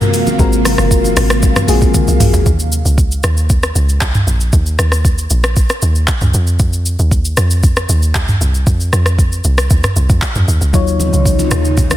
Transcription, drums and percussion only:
0.01 mid tom medium
0.01 high conga medium
0.01 shaker soft
0.14 open hi-hat medium
0.14 shaker medium
0.27 high conga medium
0.27 shaker medium
0.39 kick loud
0.39 shaker medium
0.53 shaker soft
0.65 cross-stick medium
0.65 open hi-hat medium
0.65 high conga medium
0.65 shaker medium
0.78 cross-stick medium
0.78 shaker medium
0.91 kick loud
0.91 shaker medium
1.04 high conga medium
1.04 shaker medium
1.17 cross-stick medium
1.17 open hi-hat medium
1.17 low conga medium
1.17 shaker medium
1.30 cross-stick loud
1.30 shaker medium
1.42 kick loud
1.42 low conga medium
1.42 shaker medium
1.56 cross-stick loud
1.56 mid tom medium
1.56 high conga medium
1.56 shaker medium
1.68 open hi-hat medium
1.68 shaker loud
1.81 kick loud
1.81 high conga medium
1.81 shaker medium
1.94 kick medium
1.94 high tom medium
1.94 shaker medium
2.08 high conga medium
2.08 shaker medium
2.20 mid tom loud
2.20 open hi-hat medium
2.20 shaker medium
2.33 floor tom loud
2.33 high conga medium
2.33 shaker medium
2.46 kick loud
2.46 shaker medium
2.59 shaker soft
2.72 shaker medium
2.85 shaker medium
2.98 kick loud
2.98 shaker medium
3.12 shaker medium
3.23 cross-stick medium
3.23 shaker medium
3.37 shaker medium
3.50 kick loud
3.50 shaker medium
3.63 cross-stick medium
3.63 shaker medium
3.76 shaker medium
3.89 shaker medium
4.01 kick medium
4.01 clap loud
4.01 shaker medium
4.15 mid tom medium
4.15 shaker soft
4.27 shaker medium
4.40 shaker medium
4.53 kick loud
4.53 shaker medium
4.66 shaker soft
4.79 cross-stick medium
4.79 shaker medium
4.92 cross-stick medium
4.92 shaker medium
5.05 kick medium
5.05 shaker medium
5.18 shaker medium
5.30 shaker medium
5.44 cross-stick loud
5.44 shaker medium
5.56 kick loud
5.56 shaker medium
5.70 cross-stick medium
5.70 shaker medium
5.82 shaker loud
5.95 shaker soft
6.08 kick medium
6.08 clap medium
6.08 shaker medium
6.21 mid tom medium
6.21 shaker soft
6.34 shaker medium
6.47 shaker medium
6.59 kick loud
6.59 shaker medium
6.73 shaker soft
6.86 shaker medium
6.99 shaker medium
7.11 kick loud
7.11 shaker medium
7.25 shaker medium
7.37 cross-stick medium
7.37 shaker medium
7.51 shaker medium
7.63 kick loud
7.63 shaker medium
7.76 cross-stick medium
7.76 shaker medium
7.89 shaker medium
8.03 shaker medium
8.15 kick medium
8.15 clap loud
8.15 shaker medium
8.28 mid tom medium
8.28 shaker soft
8.41 shaker medium
8.54 shaker medium
8.67 kick loud
8.67 shaker medium
8.80 shaker soft
8.93 cross-stick medium
8.93 shaker medium
9.06 cross-stick medium
9.06 shaker medium
9.19 kick medium
9.19 shaker medium
9.32 shaker medium
9.44 shaker medium
9.58 cross-stick loud
9.58 shaker medium
9.70 kick loud
9.70 shaker medium
9.84 cross-stick medium
9.84 mid tom medium
9.84 shaker medium
9.96 shaker medium
10.10 kick medium
10.10 shaker soft
10.22 kick medium
10.22 clap medium
10.22 shaker medium
10.35 mid tom medium
10.35 shaker soft
10.48 shaker medium
10.61 shaker medium
10.74 kick loud
10.74 shaker medium
10.87 shaker soft
10.99 high conga medium
10.99 shaker medium
11.13 shaker medium
11.26 kick medium
11.26 shaker medium
11.39 high conga medium
11.39 shaker medium
11.51 cross-stick medium
11.51 low conga medium
11.51 shaker medium
11.65 shaker medium
11.77 kick loud
11.77 low conga medium
11.77 shaker medium
11.91 cross-stick medium
11.91 high conga medium
11.91 shaker medium

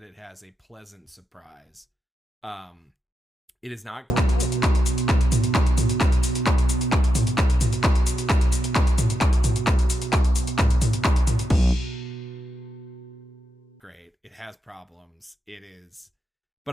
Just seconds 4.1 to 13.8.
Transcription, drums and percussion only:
4.17 kick loud
4.17 clap loud
4.17 closed hi-hat medium
4.17 shaker soft
4.29 closed hi-hat medium
4.29 shaker soft
4.40 open hi-hat loud
4.40 shaker medium
4.52 closed hi-hat medium
4.52 shaker soft
4.63 kick loud
4.63 clap loud
4.63 closed hi-hat medium
4.63 shaker soft
4.75 closed hi-hat medium
4.75 shaker soft
4.86 open hi-hat medium
4.86 shaker medium
4.98 closed hi-hat medium
4.98 shaker soft
5.09 kick loud
5.09 clap loud
5.09 closed hi-hat medium
5.09 shaker soft
5.21 closed hi-hat medium
5.21 shaker soft
5.32 mid tom loud
5.32 open hi-hat loud
5.32 shaker medium
5.44 closed hi-hat medium
5.44 shaker soft
5.55 kick loud
5.55 clap loud
5.55 closed hi-hat medium
5.55 shaker soft
5.66 closed hi-hat medium
5.66 shaker soft
5.78 mid tom loud
5.78 open hi-hat medium
5.78 shaker medium
5.89 closed hi-hat medium
5.89 shaker soft
6.01 kick loud
6.01 clap loud
6.01 closed hi-hat medium
6.01 shaker soft
6.12 closed hi-hat medium
6.12 shaker soft
6.23 open hi-hat loud
6.23 shaker medium
6.35 closed hi-hat medium
6.35 shaker soft
6.46 kick loud
6.46 clap loud
6.46 closed hi-hat medium
6.46 shaker soft
6.58 closed hi-hat medium
6.58 shaker soft
6.69 open hi-hat medium
6.69 shaker medium
6.81 closed hi-hat medium
6.81 shaker soft
6.92 kick loud
6.92 clap loud
6.92 closed hi-hat medium
6.92 shaker soft
7.04 closed hi-hat medium
7.04 shaker soft
7.15 mid tom medium
7.15 open hi-hat loud
7.15 shaker medium
7.27 closed hi-hat medium
7.27 shaker soft
7.38 kick loud
7.38 clap loud
7.38 closed hi-hat medium
7.38 shaker soft
7.50 closed hi-hat medium
7.50 shaker soft
7.61 mid tom medium
7.61 open hi-hat medium
7.61 shaker medium
7.73 closed hi-hat medium
7.73 shaker soft
7.84 kick loud
7.84 clap loud
7.84 closed hi-hat medium
7.84 shaker soft
7.95 closed hi-hat medium
7.95 shaker soft
8.07 open hi-hat loud
8.07 shaker medium
8.18 closed hi-hat medium
8.18 shaker soft
8.29 kick loud
8.29 clap loud
8.29 closed hi-hat medium
8.29 shaker soft
8.41 closed hi-hat medium
8.41 shaker soft
8.52 open hi-hat medium
8.52 shaker medium
8.64 closed hi-hat medium
8.64 shaker soft
8.75 kick loud
8.75 clap loud
8.75 closed hi-hat medium
8.75 shaker soft
8.87 closed hi-hat medium
8.87 shaker soft
8.98 mid tom medium
8.98 open hi-hat loud
8.98 shaker medium
9.10 closed hi-hat medium
9.10 shaker soft
9.21 kick loud
9.21 clap loud
9.21 closed hi-hat medium
9.21 shaker soft
9.33 closed hi-hat medium
9.33 shaker soft
9.44 mid tom loud
9.44 open hi-hat medium
9.44 shaker medium
9.56 closed hi-hat medium
9.56 shaker soft
9.67 kick loud
9.67 clap loud
9.67 closed hi-hat medium
9.67 shaker soft
9.79 closed hi-hat medium
9.79 shaker soft
9.90 open hi-hat loud
9.90 shaker medium
10.02 closed hi-hat medium
10.02 shaker soft
10.13 kick loud
10.13 clap loud
10.13 closed hi-hat medium
10.13 shaker soft
10.24 closed hi-hat medium
10.24 shaker soft
10.36 open hi-hat medium
10.36 shaker medium
10.47 closed hi-hat medium
10.47 shaker soft
10.59 kick loud
10.59 clap loud
10.59 closed hi-hat medium
10.59 mid tom medium
10.59 shaker soft
10.70 closed hi-hat medium
10.70 shaker soft
10.82 mid tom medium
10.82 open hi-hat loud
10.82 shaker medium
10.93 closed hi-hat medium
10.93 shaker soft
11.04 kick loud
11.04 clap loud
11.04 closed hi-hat medium
11.04 shaker soft
11.16 closed hi-hat medium
11.16 shaker soft
11.27 mid tom medium
11.27 open hi-hat medium
11.27 shaker medium
11.39 closed hi-hat medium
11.39 shaker soft
11.50 kick loud
11.50 crash medium

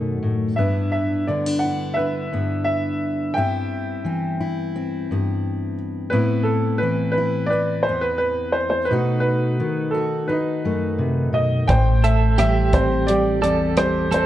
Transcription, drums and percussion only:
11.69 kick medium
11.69 closed hi-hat medium
12.04 closed hi-hat soft
12.38 cross-stick medium
12.38 closed hi-hat soft
12.73 kick medium
12.73 closed hi-hat soft
13.08 closed hi-hat medium
13.43 closed hi-hat soft
13.77 cross-stick medium
13.77 closed hi-hat medium
14.12 closed hi-hat soft

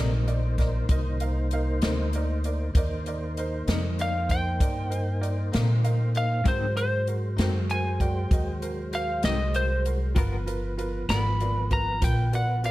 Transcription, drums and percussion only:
0.28 closed hi-hat soft
0.58 kick medium
0.58 snare soft
0.58 closed hi-hat soft
0.89 kick loud
0.89 closed hi-hat medium
1.20 closed hi-hat soft
1.51 closed hi-hat soft
1.82 snare medium
1.82 closed hi-hat medium
2.13 closed hi-hat soft
2.44 closed hi-hat soft
2.75 kick medium
2.75 closed hi-hat medium
3.06 closed hi-hat soft
3.37 closed hi-hat soft
3.68 snare medium
3.68 closed hi-hat medium
3.99 closed hi-hat soft
4.29 kick medium
4.29 closed hi-hat medium
4.60 kick medium
4.60 closed hi-hat medium
4.92 closed hi-hat soft
5.23 closed hi-hat soft
5.53 snare medium
5.53 closed hi-hat medium
5.84 closed hi-hat soft
6.15 closed hi-hat soft
6.45 kick medium
6.45 closed hi-hat medium
6.77 closed hi-hat soft
7.07 closed hi-hat soft
7.38 snare medium
7.38 closed hi-hat medium
7.70 closed hi-hat soft
8.00 kick medium
8.00 closed hi-hat soft
8.31 kick medium
8.31 closed hi-hat medium
8.62 closed hi-hat soft
8.93 closed hi-hat medium
9.23 snare medium
9.23 closed hi-hat medium
9.54 closed hi-hat soft
9.85 closed hi-hat soft
10.16 kick loud
10.16 closed hi-hat medium
10.47 closed hi-hat soft
10.79 closed hi-hat soft
11.09 snare medium
11.09 closed hi-hat medium
11.40 closed hi-hat soft
11.71 kick medium
11.71 closed hi-hat soft
12.02 kick medium
12.02 closed hi-hat medium
12.33 closed hi-hat soft
12.64 closed hi-hat soft

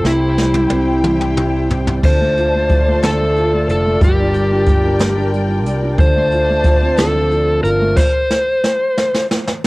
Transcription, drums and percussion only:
0.05 snare soft
0.38 snare medium
0.54 high tom soft
0.70 high tom medium
1.04 mid tom medium
1.21 mid tom medium
1.37 mid tom medium
1.71 floor tom medium
1.87 floor tom medium
2.03 kick medium
2.03 crash medium
2.37 closed hi-hat soft
2.69 kick medium
2.69 closed hi-hat medium
3.02 snare medium
3.02 closed hi-hat medium
3.36 closed hi-hat soft
3.69 closed hi-hat medium
4.01 kick loud
4.01 closed hi-hat medium
4.34 closed hi-hat medium
4.66 kick medium
4.66 closed hi-hat medium
4.99 snare medium
4.99 closed hi-hat medium
5.33 closed hi-hat soft
5.66 closed hi-hat medium
5.98 kick loud
5.98 closed hi-hat medium
6.31 closed hi-hat medium
6.64 kick medium
6.64 closed hi-hat medium
6.97 snare loud
6.97 closed hi-hat medium
7.31 closed hi-hat soft
7.65 closed hi-hat medium
7.97 kick loud
7.97 snare medium
7.97 crash medium
8.31 snare medium
8.64 snare medium
8.98 snare medium
9.15 snare medium
9.31 snare medium
9.47 snare medium

